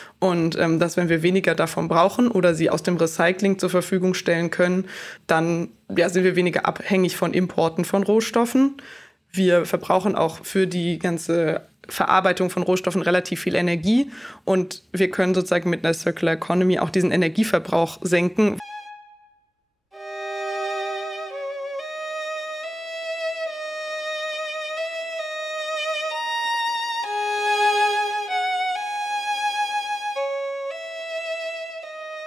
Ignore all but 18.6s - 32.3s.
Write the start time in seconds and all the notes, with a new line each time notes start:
Already playing: G#5
19.98 G4 D#5
21.33 C#5
21.78 D#5
22.63 E5
23.49 D#5
24.77 E5
25.19 D#5
26.11 A#5
27.04 G#4 G#5
28.30 F#5
28.75 G#5
30.16 C#5
30.70 E5
31.83 D#5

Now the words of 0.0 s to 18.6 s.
und ähm, dass wenn wir weniger davon brauchen oder sie aus dem Recycling zur Verfügung stellen können, dann ja, sind wir weniger abhängig von Importen von Rohstoffen. Wir verbrauchen auch für die ganze Verarbeitung von Rohstoffen relativ viel Energie und wir können sozusagen mit einer Circular Economy auch diesen Energieverbrauch senken,